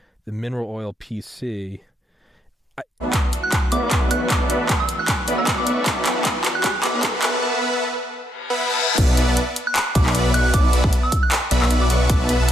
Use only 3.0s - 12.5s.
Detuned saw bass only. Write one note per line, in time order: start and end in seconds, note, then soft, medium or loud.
3.05 3.14 B1 medium
3.72 3.80 B1 loud
3.83 4.09 B1 loud
4.11 4.29 B1 medium
4.30 4.48 B1 medium
4.50 4.58 B1 loud
4.60 4.70 B1 medium
5.28 5.36 B1 medium
5.38 5.65 B1 loud
5.67 5.84 B1 loud
5.86 6.04 B1 loud
6.06 6.14 B1 loud
6.16 6.26 B1 medium
6.84 6.92 B1 medium
6.94 7.21 B1 loud
7.22 7.40 B1 loud
8.98 9.16 B1 loud
9.17 9.26 B1 loud
9.28 9.38 B1 medium
9.95 10.04 B1 medium
10.06 10.32 B1 loud
10.34 10.52 B1 loud
10.54 10.71 B1 loud
10.73 10.82 B1 loud
10.84 10.93 B1 loud
11.51 11.60 B1 loud
11.62 11.88 B1 loud
11.90 12.08 B1 medium
12.10 12.27 B1 loud
12.29 12.38 B1 loud
12.40 12.49 B1 medium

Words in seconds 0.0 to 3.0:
the mineral oil PC. I,